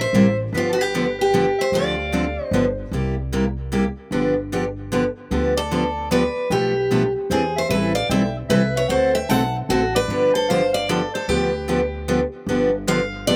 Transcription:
0.00 C5 E5
0.13 A1 C3 G3 A#3 E4 G4
0.52 G1 D3 F3 B3 D4 G4 B4
0.57 F4
0.69 F#4 A4
0.78 G4 B4
0.94 D3 F3 B3 D4 G4
1.19 G4 B4
1.34 D3 F3 B3 D4 G4
1.58 C5 E5
1.72 D2 D3 F3 C4 D4 A4 D5 F5
2.12 D3 F3 C4 D4 A4
2.44 C5 D#5
2.51 G1 D3 F3 B3 D4 G4
2.91 C2 C3 G3 A#3 E4 G4
3.32 C3 G3 A#3 E4 G4
3.72 C3 G3 A#3 E4 G4
4.11 G1 D3 F3 B3 D4 G4
4.52 D3 F3 B3 D4 G4
4.92 D3 F3 B3 D4 G4
5.31 D2 D3 F3 B3 D4 G4
5.56 A4 D5
5.71 D3 F3 B3 D4 G4
6.11 D3 F3 B3 D4 G4 B4 D5
6.50 B1 B2 F3 A3 D4 G4 A4 B4
6.91 B2 F3 A3 D4 A4
7.30 E2 E3 C4 D4 G#4 C5
7.56 C5 E5
7.68 A1 E3 G3 C4 E4 A4 B4 E5
7.94 D5 F5
8.09 B1 E3 G3 C4 E4 A4 E5 G5
8.49 C2 E3 G3 C4 E4 A4 B4 E5
8.76 C#5 E5
8.88 D2 D3 A3 C4 F#4 A4 C5 F#5
9.14 E5 G5
9.29 B1 D3 A3 C4 F#4 A4 F#5 A5
9.69 A1 D3 A3 C4 F#4 A4
9.95 B4 D5
10.08 G1 D3 F3 B3 D4 G4
10.33 A4 C5
10.49 D3 F3 B3 D4 G4 C5 F5
10.73 D5 F5
10.88 D3 F3 B3 D4 G4 A4 D5
11.13 A4 C5
11.28 D2 D3 F3 B3 D4 G4 B4
11.68 D3 F3 B3 D4 G4
12.08 D3 F3 B3 D4 G4
12.47 G1 D3 F3 B3 D4 G4
12.87 D3 F3 B3 D4 G4 F5
13.27 D3 F3 B3 D4 G4 D5

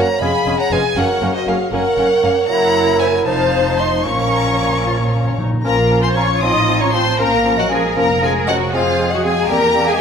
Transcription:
Already playing: C#5 A#5
0.20 F1 F2 G#3 C#4 G#4 F5 G#5 B5
0.45 F1 F2 G#3 C#4 G#4
0.58 C#5 F#5 A#5
0.71 F1 F2 G#3 C#4 G#4 B4 F5 G#5
0.96 F#1 F#2 A#3 C#4 F#4 A#4 C#5 F#5
1.21 F#1 F#2 A#3 C#4 A#4
1.34 F#4 C5 D#5
1.47 F#1 F#2 A#3 C#4 G#4 A#4 C#5 F5
1.71 F#1 F#2 A#3 C#4 A#4 C#5 F#5
1.97 F#1 F#2 A#3 C#4 A#4
2.23 F#1 F#2 A#3 C#4 A#4
2.48 F#1 F#2 F#3 E4 A#4 E5 F#5 A#5
3.00 C5 E5 G#5
3.26 F1 F2 F3 D#4 C5 F5 A5
3.78 D#5 A5 C6
4.04 A#1 A#2 F3 C#4 A#4 C#5 F5 A#5 C#6
4.13 A#2
4.21 A#2
4.29 A#2
4.37 A#2
4.45 A#2
4.52 A#2
4.60 A#2
4.69 A#2
4.76 A#2
4.84 A#2 F4
4.92 A#2
5.00 A#2
5.07 A#2
5.13 A#2 C#4
5.23 A#2
5.30 A#2
5.38 A#2 D#4
5.45 A#2
5.53 A#2
5.64 A#1 F3 A#3 C#4 F4 A#4 F5 A#5
5.90 F3 C#4
6.02 C4 C5 G#5 C6
6.15 F3 C#4 C#5 A#5 C#6
6.40 A1 F3 C4 D#4 D#5 C6 D#6
6.67 F3 C4
6.80 C#4 C#5 A#5 C#6
6.92 F3 C4 C5 A5 C6
7.19 A#1 F3 A#3 C#4 A#4 F5 A#5
7.44 F3 C#4
7.58 F#3 F#4 D#5 F#5
7.70 F3 G#3 C#4 G#4 F5 G#5
7.96 F1 F3 A#3 C#4 A#4 F5 A#5
8.21 F3 G#3 C#4 G#4 F5 G#5
8.47 F3 F#3 C#4 F#4 D#5 F#5
8.73 F2 F3 G#3 C4 F4 G#4 C5 F5
8.99 G#3 C4
9.10 F#3 F#4 D#5 F#5
9.24 G#3 C4 G#4 F5 G#5
9.48 E2 G3 A#3 C4 G4 A#4 G5 A#5
9.75 G3 C4
9.86 G#3 G#4 F5 G#5

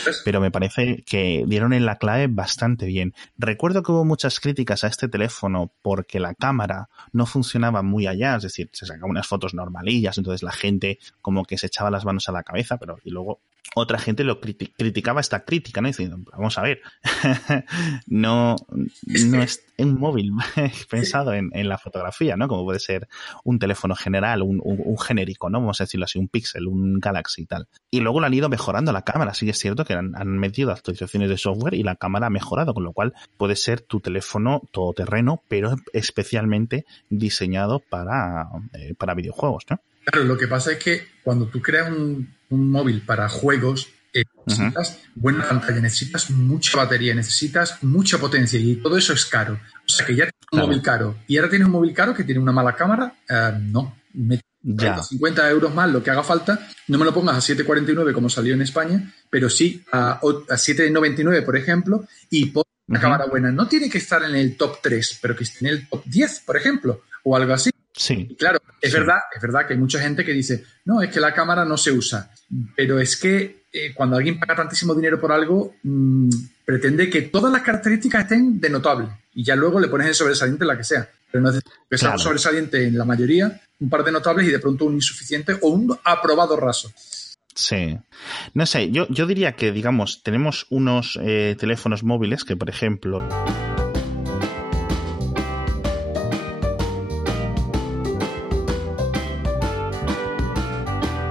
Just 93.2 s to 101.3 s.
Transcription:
Already playing: D3 G3 B3 G4
93.30 G1 B3 D4 G4 A4, closed hi-hat, tambourine
93.46 A#1 B3 D4 G4 B4, snare, closed hi-hat, tambourine
93.77 B1 B4, kick, closed hi-hat, tambourine
93.93 C2 E3 G3 C4 C5, kick, snare, closed hi-hat, tambourine
94.25 E4 G4 B4, closed hi-hat, tambourine
94.33 G2
94.41 C4 E4 G4 A4 C5 E5, snare, closed hi-hat, tambourine
94.57 muted fingered electric bass stroke
94.72 E2, kick, closed hi-hat, tambourine
94.89 E2, kick, snare, closed hi-hat, tambourine
95.05 snare
95.19 C2, closed hi-hat, tambourine
95.36 C#2 C4 E4 G4 C5 E5, snare, closed hi-hat, tambourine
95.67 D2, kick, closed hi-hat, tambourine
95.84 D#2 D#3 A#3 D5, kick, snare, closed hi-hat, tambourine
96.14 D#3 G3 A#3 D#5, closed hi-hat, tambourine
96.23 A#2
96.32 G4 A#4 D#5, snare, closed hi-hat, tambourine
96.47 muted fingered electric bass stroke
96.62 G2 D5, kick, closed hi-hat, tambourine
96.79 G2 A#4, kick, snare, closed hi-hat, tambourine
97.10 D#2, closed hi-hat, tambourine
97.26 A#1 D#3 G3 A#3 G4 A#4 D#5, snare, closed hi-hat, tambourine
97.56 B1, kick, closed hi-hat, tambourine
97.73 C2 E3 G3 C4 A4, kick, snare, closed hi-hat, tambourine
98.04 G4, closed hi-hat, tambourine
98.13 G2 B4
98.20 G4 A4 C5 E5, snare, closed hi-hat, tambourine
98.37 muted fingered electric bass stroke
98.51 E2 G4, kick, closed hi-hat, tambourine
98.68 E2 B4, kick, snare, closed hi-hat, tambourine
98.98 C2 C5, closed hi-hat, tambourine
99.14 D2 G4 C5 E5, snare, closed hi-hat, tambourine
99.45 D5, kick, closed hi-hat, tambourine
99.54 C2
99.61 G1 D3 B3 D4 F4 A4, kick, snare, closed hi-hat, tambourine
99.91 B3 D4 G4, closed hi-hat, tambourine
100.01 D2
100.07 D4 G4 B4, snare, closed hi-hat, tambourine
100.25 muted fingered electric bass stroke
100.38 B1 D3 G3 B3, kick, closed hi-hat, tambourine
100.55 B1 D4 F4 A4, kick, snare, closed hi-hat, tambourine
100.71 snare
100.85 G1 B3 D4 G4, closed hi-hat, tambourine
101.02 E1 B3 D4 G4 B4, snare, closed hi-hat, tambourine

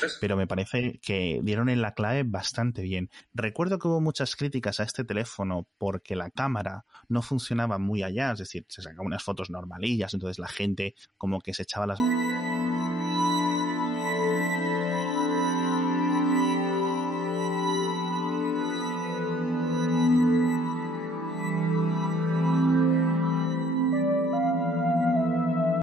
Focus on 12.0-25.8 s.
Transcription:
Already playing: F3 B3 D4 E4 A4 B5
13.68 C4
14.97 G4
17.38 B3
18.30 E3
20.15 G3
20.61 A3
21.65 C4
23.49 F3
23.79 B3
23.92 D5
24.33 F5
24.87 D4
25.16 E5

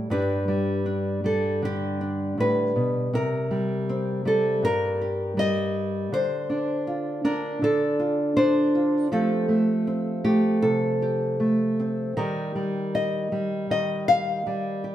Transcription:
Already playing: G3 C5
0.10 G2 G3 D4 G4 B4
0.48 G3
0.86 D4
1.24 G3 A4
1.62 D3 G4
2.01 D4
2.38 A2 B4
2.76 B2
3.13 C3 A#4
3.51 G3
3.89 C4
4.25 G3 A4
4.62 G2 A#4
5.01 G4
5.37 G3 D#5
6.12 D3 C5
6.50 D4
6.87 F4
7.25 D4 A#4
7.62 D3 A4
8.00 F4
8.37 D4 C5
8.75 F4
9.12 F3 A3 C4 G4 A4
9.49 A3
9.87 C4
10.24 A3 G4
10.62 C3 A4
11.02 G4
11.40 A3
11.80 C4
12.17 D#3 G3 G4 A#4
12.55 G3
12.95 D#5
13.32 G3
13.70 D#3 D#5
14.08 F5
14.47 G3
14.84 G4

